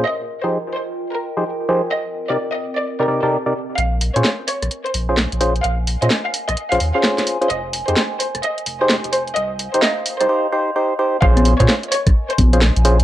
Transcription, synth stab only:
X:1
M:4/4
L:1/16
Q:"Swing 16ths" 1/4=129
K:Bbdor
V:1 name="Synth stab"
z3 [F,EGAc] z6 z [F,EGAc] z2 [F,EGAc] z | z3 [C,EGB=d] z4 z [C,EGBd] [C,EGBd] [C,EGBd] z [C,EGBd] z2 | z3 [DFAc] z6 z [DFAc] z2 [DFAc] z | z3 [DFAc] z4 z [DFAc] z [DFAc]4 [DFAc] |
z3 [EGAc] z6 z [EGAc] z4 | z3 [EGc] z3 [EGc] [EGc] z [EGc] z [EGc] z [EGc] z | [DFAc]3 [DFAc] z6 z [DFAc] z2 [DFAc] z |]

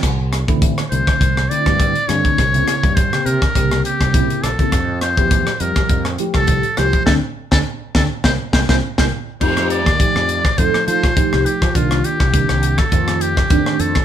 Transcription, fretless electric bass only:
X:1
M:4/4
L:1/16
Q:"Swing 16ths" 1/4=102
K:Cmix
V:1 name="Fretless electric bass" clef=bass
C,,3 A,,,2 z C,, z C,,2 z G,,2 z G,, z | C,,2 z G,,2 z C, z C,,2 z C,,2 z B,,, z | F,,3 E,,2 z F,, z F,,2 z C,,2 z C,, z | D,, z2 D,, z2 D,, z C,, z C,, C,, z C,, z2 |
[K:Fmix] F,,3 E,, z F,,2 z F,, z F,2 z C,, z F, | C,,2 z C,,2 C,,2 z F,,4 F,, z F,, z |]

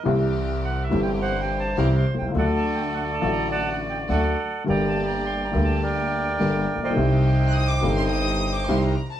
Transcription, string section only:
X:1
M:4/4
L:1/8
Q:1/4=104
K:Cdor
V:1 name="String section"
[C=EG]3 [CEG]3 [CEG] z | [A,D^F]3 [A,DF]3 [A,DF] z | [B,DG]3 [B,DG]3 [B,DG] z | [CEG]3 [CEG]3 [CEG] z |]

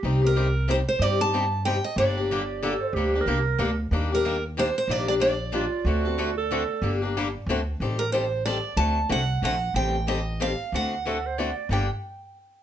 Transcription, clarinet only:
X:1
M:3/4
L:1/16
Q:"Swing" 1/4=185
K:Gm
V:1 name="Clarinet"
z12 | z12 | z4 G4 A4 | G3 B8 z |
z12 | z8 F4 | ^F6 A6- | A2 z8 z2 |
z12 | z12 | z12 | z4 A2 c2 d4 |
d2 z8 z2 |]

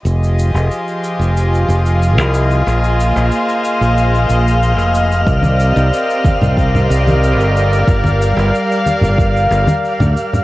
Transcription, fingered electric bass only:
X:1
M:4/4
L:1/16
Q:1/4=92
K:Fdor
V:1 name="Fingered electric bass" clef=bass
F,,,3 F,,, z3 F,,,3 F,,,3 C,,3 | B,,,3 B,,, z3 B,,,3 B,,,3 F,,,3 | C,,3 C,, z3 C,,3 C,,3 G,,,3 | G,,,3 G,,, z3 G,,,3 G,,, z2 D,, z2 |]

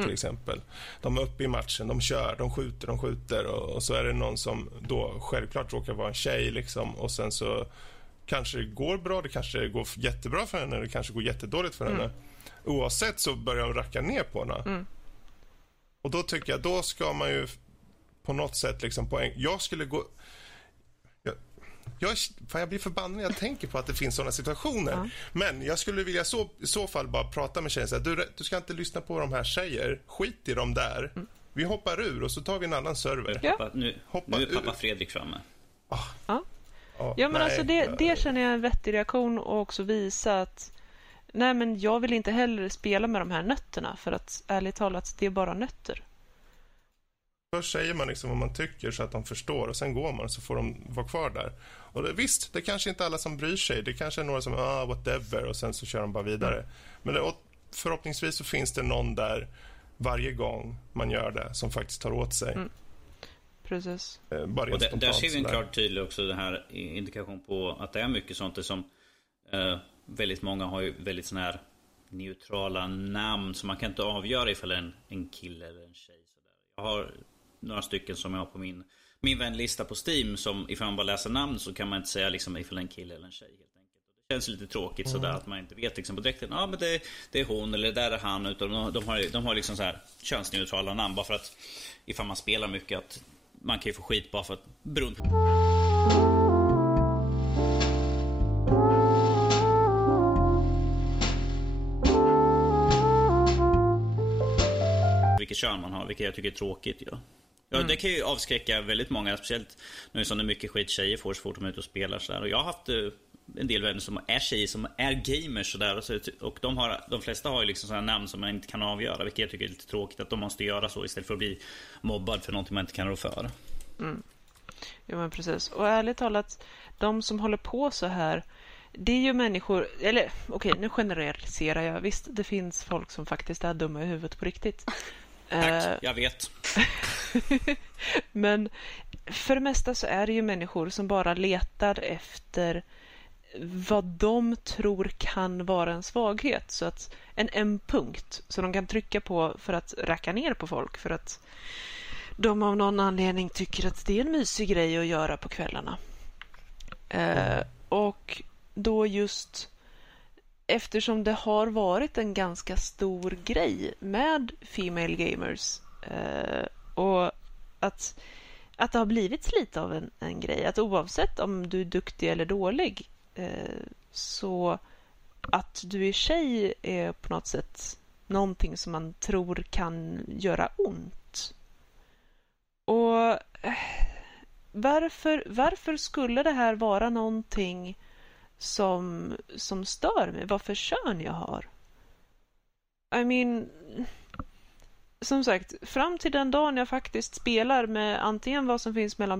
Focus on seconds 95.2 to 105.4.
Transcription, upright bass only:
X:1
M:4/4
L:1/8
Q:"Swing" 1/4=71
K:F
V:1 name="Upright bass" clef=bass
F,,3 C, C,,3 _A,,, | A,,,4 ^E,,,4 | D,,2 C,,2 A,,,2 G,,2 |]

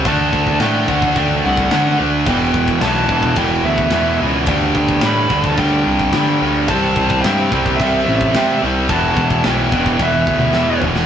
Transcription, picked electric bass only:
X:1
M:4/4
L:1/8
Q:1/4=108
K:Em
V:1 name="Picked electric bass" clef=bass
D,, D,, A,, D,, D,, C,, D, D,, | E,,, E,,, B,,, E,,, E,,, D,, E,, ^C,, | D,, D,, A,, D,, D,, C,, D, D,, | C,, C,, G,, C,, C,, A,,, C, C,, |
E,,, E,,, B,,, E,,, E,,, D,, E,, E,,, |]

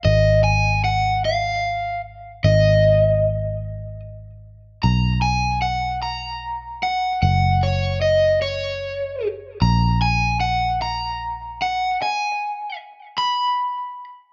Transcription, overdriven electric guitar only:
X:1
M:6/8
L:1/8
Q:3/8=50
K:G#dor
V:1 name="Overdriven electric guitar"
d g f e2 z | d4 z2 | a g f a2 f | f c d c2 z |
a g f a2 f | g2 z b2 z |]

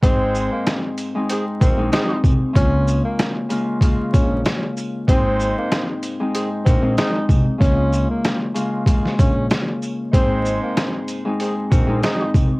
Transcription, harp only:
X:1
M:4/4
L:1/16
Q:"Swing 16ths" 1/4=95
K:Abmix
V:1 name="Harp"
[A,,A,CE]6 z [A,,A,CE]4 [A,,A,CE]4 z | [D,A,B,F]6 [D,A,B,F]2 [D,A,B,F]6 z2 | [A,,A,CE]6 z [A,,A,CE]4 [A,,A,CE]4 z | [D,A,B,F]6 [D,A,B,F]2 [D,A,B,F]6 z2 |
[A,,A,CE]6 z [A,,A,CE]4 [A,,A,CE]4 z |]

